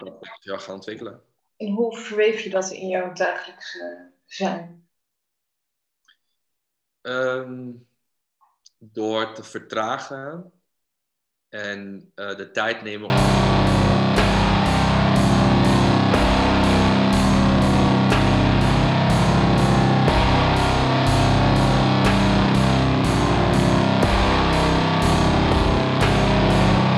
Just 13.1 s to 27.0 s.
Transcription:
Already playing: distorted electric guitar C2 G2 C3 G3 D#4
13.17 fingered electric bass G1, crash
13.67 crash
14.15 fingered electric bass G#1, distorted electric guitar C2 G2 C3 G3 D#4, snare, crash
14.66 fingered electric bass C2, crash
15.16 fingered electric bass A#1, crash
15.63 distorted electric guitar G2 C3, crash
15.67 distorted electric guitar C2
16.11 fingered electric bass C1, distorted electric guitar C2 G2 C3 G3 D#4, kick, crash
16.64 crash
17.12 fingered electric bass D#1, crash
17.62 crash
18.09 fingered electric bass G1, distorted electric guitar C2 G2 C3 G3 D#4, snare, crash
18.61 crash
19.09 fingered electric bass A#1, crash
19.58 distorted electric guitar G2 C3, crash
19.62 distorted electric guitar C2
20.07 fingered electric bass C1, distorted electric guitar C2 G2 C3 G3 D#4, kick, crash
20.56 crash
21.06 fingered electric bass G1, crash
21.56 crash
22.04 fingered electric bass G#1, distorted electric guitar C2 G2 C3 G3 D#4, snare, crash
22.55 fingered electric bass C2, crash
23.04 fingered electric bass A#1, crash
23.53 distorted electric guitar G2 C3, crash
23.57 distorted electric guitar C2
24.02 fingered electric bass C1, distorted electric guitar C2 G2 C3 G3 D#4, kick, crash
24.53 crash
25.02 fingered electric bass D#1, crash
25.52 kick, crash
26.00 fingered electric bass G1, distorted electric guitar C2 G2 C3 G3 D#4, snare, crash
26.50 crash

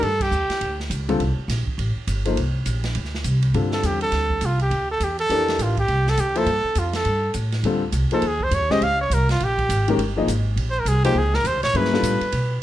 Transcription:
0.02 upright bass G2, trumpet A4, ride
0.21 trumpet G4, kick, crash
0.31 upright bass D#2, hi-hat pedal
0.49 muted upright bass stroke, snare, ride
0.61 upright bass D2, ride
0.80 snare
0.90 upright bass C#2, hi-hat pedal, ride
1.09 grand piano D3 G3 C4 F4 A4, ride
1.20 upright bass C2, ride
1.37 muted upright bass stroke
1.48 upright bass A#1, snare, hi-hat pedal, ride
1.67 muted upright bass stroke, kick
1.78 upright bass A1, ride
1.96 muted upright bass stroke
2.07 upright bass G1, hi-hat pedal, ride
2.25 grand piano F3 A#3 D#4 A4 C5, ride
2.37 upright bass C2, ride
2.66 upright bass A#1, hi-hat pedal, ride
2.84 snare, ride
2.95 upright bass D2, ride
3.05 snare
3.15 snare
3.24 upright bass C2, hi-hat pedal, ride
3.42 ride
3.54 upright bass G2, grand piano D3 G3 C4 F4 A4, ride
3.72 trumpet A4, snare
3.83 upright bass E2, trumpet G4, hi-hat pedal, ride
4.01 trumpet A4, ride
4.12 upright bass D2, snare, ride
4.30 kick
4.41 upright bass C2, hi-hat pedal, ride
4.45 trumpet F4
4.59 trumpet G4, ride
4.71 upright bass D2, ride
4.91 trumpet A4
5.00 upright bass E2, trumpet G4, hi-hat pedal, ride
5.19 trumpet A4, ride
5.29 upright bass F2, grand piano E3 D4 G4 A4 A#4, ride
5.48 snare, ride
5.58 upright bass A1, trumpet F4, hi-hat pedal, ride
5.77 trumpet G4, kick, ride
5.88 upright bass C2, ride
6.07 trumpet A4, snare
6.17 upright bass D2, trumpet G4, hi-hat pedal, ride
6.35 grand piano F3 A#3 E4 A4 C5, trumpet A4, ride
6.46 upright bass G2, ride
6.64 muted upright bass stroke
6.75 upright bass F2, trumpet F4, hi-hat pedal, ride
6.93 trumpet A4, snare, ride
7.05 upright bass G2, ride
7.34 upright bass A2, hi-hat pedal, ride
7.52 snare, ride
7.63 upright bass D2, grand piano D3 G3 C4 F4 A4, ride
7.92 upright bass C2, hi-hat pedal, ride
8.11 grand piano F3 A#3 D#4 G#4 C5, trumpet A4, muted upright bass stroke, ride
8.22 upright bass D#2, ride
8.27 trumpet G#4
8.40 trumpet C5, kick
8.51 upright bass F2, trumpet C#5, hi-hat pedal, ride
8.61 upright bass D#2
8.70 upright bass C#2, grand piano G#3 C#4 G4 C5 D#5, trumpet D#5, snare
8.81 upright bass C#2, trumpet F5, ride
9.01 trumpet C#5
9.10 upright bass C2, trumpet A#4, hi-hat pedal, ride
9.29 trumpet F4, snare, ride
9.40 upright bass A#1, trumpet G4, ride
9.58 kick, ride
9.69 upright bass G#1, hi-hat pedal, ride
9.88 grand piano D#3 G#3 C#4 G4 A#4, ride
9.98 upright bass G1, ride
10.16 grand piano F3 A#3 D#4 G#4 D#5
10.27 upright bass G#1, hi-hat pedal, ride
10.56 upright bass A#1, ride
10.70 trumpet C5
10.80 trumpet A#4
10.85 upright bass C2, trumpet G#4, hi-hat pedal, ride
11.04 grand piano F3 A#3 D#4 G#4 C5, trumpet G4, ride
11.15 upright bass C#2, trumpet G#4
11.34 trumpet A#4, snare
11.44 upright bass D#2, trumpet C5, hi-hat pedal, ride
11.54 upright bass C#2
11.63 upright bass A#1, trumpet C#5, snare, ride
11.74 upright bass G2, grand piano F#3 A#3 C#4 E4 G#4, trumpet B4, ride
11.85 snare
11.93 grand piano G3 B3 D4 F4 A4, snare
12.02 upright bass A2, hi-hat pedal, ride
12.21 muted upright bass stroke, ride
12.32 upright bass B2, ride

